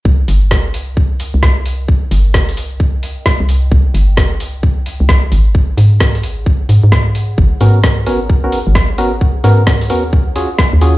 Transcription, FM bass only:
X:1
M:4/4
L:1/16
Q:"Swing 16ths" 1/4=131
K:Ablyd
V:1 name="FM bass" clef=bass
C,, z G,,,4 C,,4- C,, C,,4- C,,- | C,, z G,,,4 C,,4- C,, z2 C,,3 | C,, z G,,,4 C,,4- C,, C,,3 A,,,2- | A,,, z A,,4 A,,,4 A,, A,,4- A,, |
A,,, z A,,4 A,,,4- A,,, A,,,4- A,,,- | A,,, z A,,4 E,,4- E,, z2 E,,3 |]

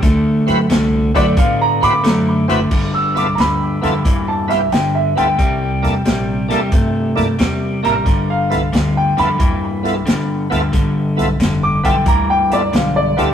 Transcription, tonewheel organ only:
X:1
M:4/4
L:1/16
Q:"Swing" 1/4=90
K:Gmix
V:1 name="Tonewheel organ"
z2 [CE^FB] z3 [CEFB] z3 [CEFB] z3 [CEFB] z | z2 [B,EFA] z3 [B,EFA] z3 [B,EFG] z3 [B,EFA] z | z2 [_B,DEA] z3 [B,DEA] z3 [B,DEA] z3 [B,DE_B] z | z2 [B,EFA] z3 [B,EFA] z3 [B,EFA] z3 [B,EFA] z |
z2 [B,EFA] z3 [B,EFA] z3 [B,EFA] z3 [B,EFA] z |]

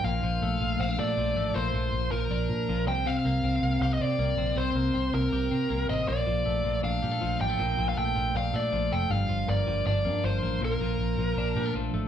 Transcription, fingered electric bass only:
X:1
M:4/4
L:1/8
Q:1/4=159
K:Bb
V:1 name="Fingered electric bass" clef=bass
B,,, B,,, B,,, B,,, B,,, B,, B,,, A,,, | B,,, B,,, B,,, B,,, B,,, B,, B,,, C,,- | C,, C,, C,, C,, C,, C, C,, B,,, | C,, C,, C,, C,, C,, C, C,, A,,, |
B,,, B,,, B,,, B,,, B,,, B,, B,,, A,,, | B,,, B,,, B,,, B,,, B,,, B,, B,,, F,,, | G,,, G,,, G,,, G,,, G,,, G,, G,,, A,,, | B,,, B,,, B,,, B,,, B,,, B,, B,,, A,,, |]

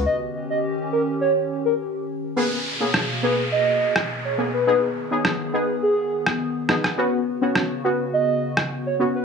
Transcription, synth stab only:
X:1
M:4/4
L:1/16
Q:1/4=104
K:G#m
V:1 name="Synth stab"
z16 | [A,B,G] z2 [A,B,G] z2 [A,B,G] z6 z [A,B,G] z | [B,DG] z2 [B,DG] z2 [B,DG] z6 z [B,DG] z | [B,CF] z2 [B,CF] z2 [B,CF] z6 z [B,CF] z |]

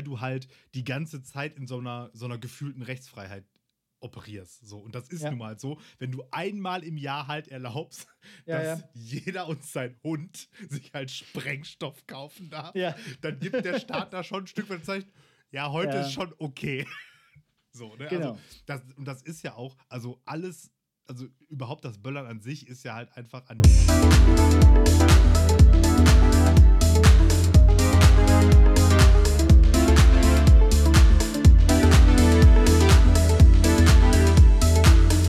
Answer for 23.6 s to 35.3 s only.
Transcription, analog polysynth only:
X:1
M:4/4
L:1/16
Q:"Swing 16ths" 1/4=123
K:Ephr
V:1 name="Analog polysynth"
z2 [B,DEG]3 [B,DEA] [B,DEA]4- [B,DEA] [B,DEG] z4 | z2 [B,DEA]3 [B,DEG] [B,DEG] z8 z | z2 [_A,C_EG]3 [A,CE_A] [A,CEA]4- [A,CEA] [A,CEG] z4 | z2 [A,CEF]3 [A,CEF] [A,CEF] z8 z |
z2 [B,DEG]3 [B,DEA] [B,DEA]4- [B,DEA] [B,DEG] z4 | z2 [B,DEA]3 [B,DEG] [B,DEG] z8 z |]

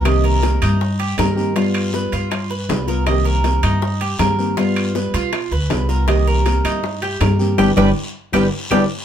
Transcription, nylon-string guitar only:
X:1
M:4/4
L:1/8
Q:1/4=159
K:Cm
V:1 name="Nylon-string guitar"
[C,E,B,CG]2 [E,B,CG]2 z2 [E,B,CG] [E,B,CG] | [G,=B,F]2 [G,B,F]2 z2 [G,B,F] [B,F] | [C,E,B,CG]2 [E,B,CG]2 z2 [E,B,CG] [E,B,CG] | [G,=B,F]2 [G,B,F]2 z2 [G,B,F] [B,F] |
[C,E,B,CG]2 [E,B,CG]2 z2 [E,B,CG] [E,B,CG] | [G,=B,D] [G,B,D] z2 [G,B,D] z [G,B,D] z |]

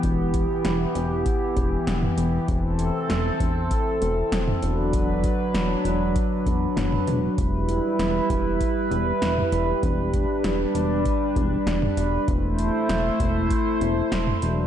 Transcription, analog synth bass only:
X:1
M:4/4
L:1/16
Q:1/4=98
K:Em
V:1 name="Analog synth bass" clef=bass
E,,,4 E,,,2 E,,,3 z E,,,2 E,,,2 E,,,2 | E,,,4 E,,,2 E,,,3 z E,,,2 E,,,2 E,,,2- | E,,,4 E,,,2 E,,,3 z E,,,2 E,,,2 E,,,2 | E,,,4 E,,,2 E,,,3 z E,,,2 E,,,2 E,,,2 |
E,,,4 E,,,2 E,,,3 z E,,,2 E,,,2 E,,,2 | E,,,4 E,,,2 E,,,3 z E,,,2 E,,,2 E,,,2 |]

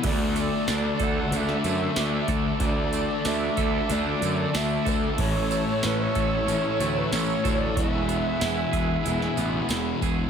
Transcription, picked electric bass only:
X:1
M:4/4
L:1/8
Q:1/4=93
K:Dlyd
V:1 name="Picked electric bass" clef=bass
D,,2 D,, D,, D,, F,, D,, D,, | D,,2 D,, D,, D,, F,, D,, D,, | A,,,2 A,,, A,,, A,,, D,, A,,, D,, | E,,,2 E,,, E,,, E,,, A,,, E,,, E,,, |]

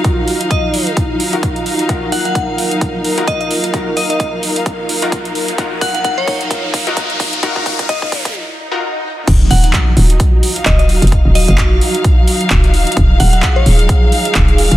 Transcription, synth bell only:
X:1
M:4/4
L:1/16
Q:"Swing 16ths" 1/4=130
K:Ebm
V:1 name="Synth bell"
z4 e3 z8 z | z2 g g z8 e e z2 | z2 e e z12 | z2 g g g d2 z8 z |
z4 e3 z8 z | z2 g g z8 e e z2 | z2 e e z12 | z2 g g g d2 z8 z |]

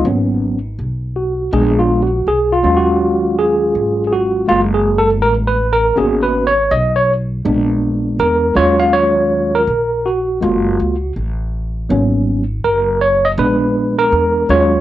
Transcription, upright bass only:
X:1
M:4/4
L:1/8
Q:"Swing 16ths" 1/4=81
K:Ebm
V:1 name="Upright bass" clef=bass
A,,,2 C,,2 B,,,2 C,, E,,- | E,,2 A,,,2 G,,,2 =A,,,2 | A,,,2 C,,2 B,,,2 _F,, E,,- | E,,2 B,,,2 G,,, D,, =A,,,2 |
A,,,2 G,,,2 B,,,2 _F,, E,, |]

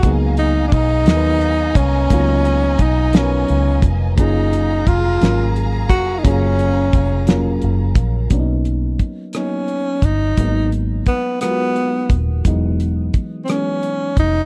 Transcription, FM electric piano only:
X:1
M:6/8
L:1/8
Q:3/8=58
K:F#
V:1 name="FM electric piano"
[F,A,B,DG]3 [F,B,DAB]3 | [F,A,B,DE]3 [F,B,DAB]3 | [F,A,CEG]3 [F,A,CEA]3 | [F,A,CEG]3 [F,A,CEA]3 |
[F,A,B,C=D^D]3 [F,A,B,CD]3 | [F,G,A,B,D]3 [F,G,B,EFA]3 | [=E,F,G,B,D]3 [E,F,G,B,C]3 |]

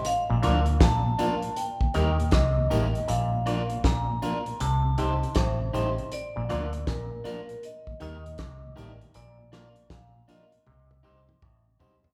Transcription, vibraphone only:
X:1
M:4/4
L:1/8
Q:"Swing 16ths" 1/4=79
K:Bb
V:1 name="Vibraphone"
f2 a2 g2 e2 | f2 b2 a2 c2 | d2 B B e e2 d | d2 f e4 z |]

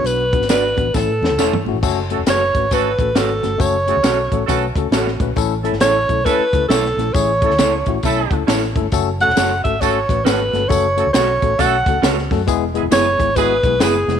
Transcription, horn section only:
X:1
M:4/4
L:1/16
Q:"Swing" 1/4=135
K:F#m
V:1 name="Horn section"
z16 | z2 [A,CFA] z4 z [A,CFA]2 z6 | z2 [A,CFA] z4 z [A,CFA]2 z6 | z2 [A,CEA] z4 z [A,CEA]2 z6 |
z2 [A,CEA] z4 z [A,CEA]3 z4 z | z2 [A,CFA] z4 z [A,CFA]2 z6 | z2 [A,CFA] z4 z [A,CFA]2 z6 | z2 [G,B,EG] z4 z [G,B,EG]2 z6 |]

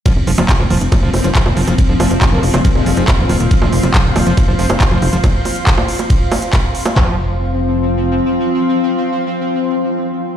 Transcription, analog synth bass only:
X:1
M:4/4
L:1/16
Q:1/4=139
K:Cphr
V:1 name="Analog synth bass" clef=bass
z F,,, F,,, F,,, z F,,, E,,, F,,, z F,,, F,,, F,,, z F,,, F,,, F,,, | z F,,, F,,, F,,, z F,,, F,,, F,,, z F,,, F,,, F,,, z E,,, E,,, E,,, | z F,,, F,,, F,,, z F,,, E,,, F,,, z F,,, F,,, F,,, z F,,, F,,, F,,, | z16 |
F,,,12 z4 | z16 |]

